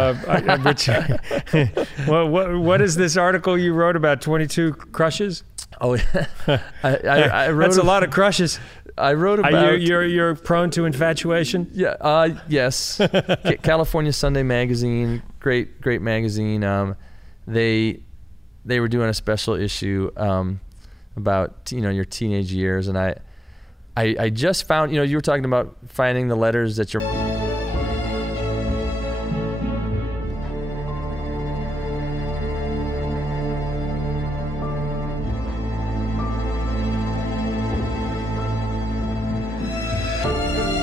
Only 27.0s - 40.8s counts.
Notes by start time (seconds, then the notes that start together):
Already playing: A1 C#5 A5
27.11 A1 A2 C#4 A4 E5, taiko
27.42 C#3 A4 D5
27.72 A1 A2 C#4 A4 C#5 F5 C#6, taiko
28.05 C#4 A4
28.36 A1 A2 C#4 A4 E5
28.67 C#4 A4, taiko
28.99 A1 A2 C#4 A4
29.30 C#4 A4, taiko mid
29.61 A1 A2 C#4 A4, taiko high
29.92 C#4 A4, taiko low
30.23 D1 D2 D3 A3 A4 F5, taiko
30.88 C6
34.62 D5 D6
35.24 A1 A2 C4 A4 E5, taiko
36.19 D6
37.74 taiko, reverse cymbal
38.38 E6
38.99 taiko
39.30 taiko low-mid
39.61 E5 E6, taiko high
39.93 taiko low
40.23 D1 D2 A2 F3 D4 A4 D5 F5 D6 F6, taiko, impact
40.55 D2 D4 G4 A4